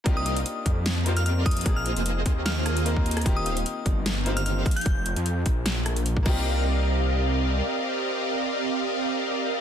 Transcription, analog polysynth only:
X:1
M:4/4
L:1/16
Q:"Swing 16ths" 1/4=150
K:Cm
V:1 name="Analog polysynth"
[CGBdef]2 [CGBdef] z6 z [CGBdef]4 [CGBde]2 | z2 [B,FAce]8 [B,FAce]3 [B,FAce] [B,FAce] z | [E,EGcf]2 [E,EGcf] z6 z [E,EGcf]4 A2 | z12 z2 [CGBdef]2- |
[CGBdef]16- | [CGBdef]16 |]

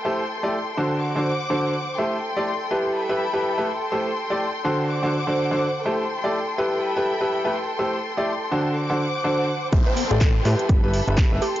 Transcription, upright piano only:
X:1
M:4/4
L:1/16
Q:"Swing 16ths" 1/4=124
K:Ador
V:1 name="Upright piano"
[A,EGAc] z2 [A,EGAd] z2 [D,DFAc]3 [D,DFAc] z2 [D,DFAc]2 z2 | [A,EGAc] z2 [A,EGAd] z2 [G,EGAB]3 [G,EGAB] z [G,EGAB]2 [A,EGAB] z2 | [A,EGAc] z2 [A,EGAd] z2 [D,DFAc]3 [D,DFAc] z [D,DFAc]2 [D,DFAc] z2 | [A,EGAc] z2 [A,EGAd] z2 [G,EGAB]3 [G,EGAB] z [G,EGAB]2 [A,EGAB] z2 |
[A,EGAc] z2 [A,EGAd] z2 [D,DFAc]3 [D,DFAc] z2 [D,DFAc]2 z2 | [A,EGAc] z2 [A,EGAd] z2 [G,EGAB]3 [G,EGAB] z [G,EGAB]2 [A,EGAB] z2 |]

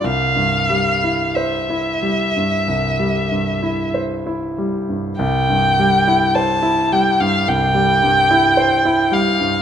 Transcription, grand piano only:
X:1
M:4/4
L:1/16
Q:1/4=51
K:C
V:1 name="Grand piano" clef=bass
C,, G,, G, E c E G, G,, C,, G, G,, E c E G, G,, | C,, G,, G, E c E G, G,, C,, G, G,, E c E G, G,, |]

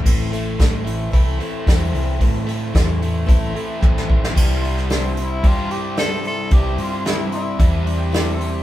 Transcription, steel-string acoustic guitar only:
X:1
M:4/4
L:1/8
Q:1/4=112
K:C
V:1 name="Steel-string acoustic guitar"
[A,,E,A,CEA] [A,CEA] [A,CEA] [A,CEA] [A,,E,A,CEA] [A,CEA] [A,CEA] [A,CEA] | [A,,E,A,CEA] [A,CEA] [A,CEA] [A,CEA] [A,,E,A,CEA] [A,CEA] [A,CEA] [A,CEA] | [C,E,G,DEc] [G,DEc] [C,E,G,DEc] [G,DEc] [G,DEc] [G,DEc] [C,E,G,DEc] [G,DEc] | [C,E,G,DEc] [G,DEc] [C,E,G,DEc] [G,DEc] [G,DEc] [G,DEc] [C,E,G,DEc] [G,DEc] |]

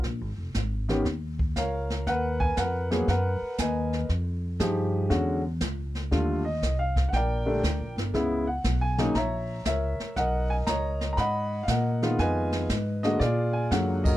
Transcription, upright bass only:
X:1
M:4/4
L:1/8
Q:"Swing" 1/4=118
K:Ebm
V:1 name="Upright bass" clef=bass
(3B,,, A,,, F,,, A,,,2 E,,2 D,,2 | E,,2 F,,2 G,, z E,,2 | F,,2 =G,,2 =E,,2 ^C,,2 | E,,2 =C,,2 B,,,2 (3=D,, B,,, =G,,, |
D,,2 C,,2 B,,,2 D,, z | =B,,,2 ^C,,2 A,,2 ^A,,2 | F,,2 A,,2 B,,2 G,,2 |]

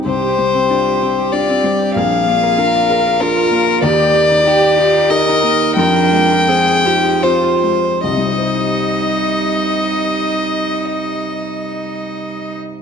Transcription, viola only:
X:1
M:3/4
L:1/8
Q:1/4=89
K:Cm
V:1 name="Viola"
G2 G4 | A2 B2 F2 | G2 G2 B2 | B2 A G F z |
E6- | E6 |]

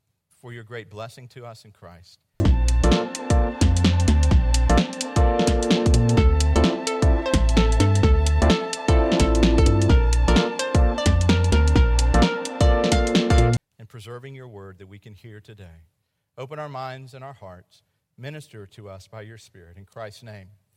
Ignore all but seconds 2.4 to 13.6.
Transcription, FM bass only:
X:1
M:4/4
L:1/16
Q:"Swing 16ths" 1/4=129
K:Bblyd
V:1 name="FM bass" clef=bass
B,,,3 B,,, z6 F,,4 D,,2 | B,,,3 B,,, z8 z2 B,,2 | D,,3 D,, z6 A,,,4 G,,2 | D,,3 D,, z6 A,,,4 G,,2 |
B,,,3 B,,, z6 F,,4 D,,2 | B,,,3 B,,, z8 z2 B,,2 |]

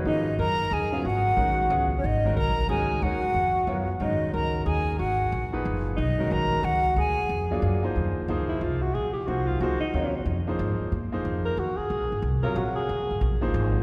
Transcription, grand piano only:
X:1
M:3/4
L:1/8
Q:"Swing" 1/4=182
K:G#dor
V:1 name="Grand piano"
[_E,^E,_A,^A,_D^D_G^GB]2 z3 [C,F,B,EG] | z2 [D,G,CFA]2 [C,F,B,EG] z | z [D,G,CFA] z2 [D,G,CFA]2 | [D,G,CFA] z3 [F,B,EAc] z |
[D,G,CFA]4- [D,G,CFA] z | z3 [A,,E,DGB]3 | z [D,G,CFA]3 z2 | z3 [F,A,=DEG]2 [E,A,^DG^B]- |
[K:Ebdor] [^E,^A,^D^G^B]2 [F,_B,_E_Ac]3 z | z2 [F,B,EAc]2 [F,B,EAc] z | [G,CFBd] z2 [F,B,EAc]3 | z [F,B,EAc]3 z2 |
z3 [C,G,FBd]3 | z3 [F,B,EAc]3 |]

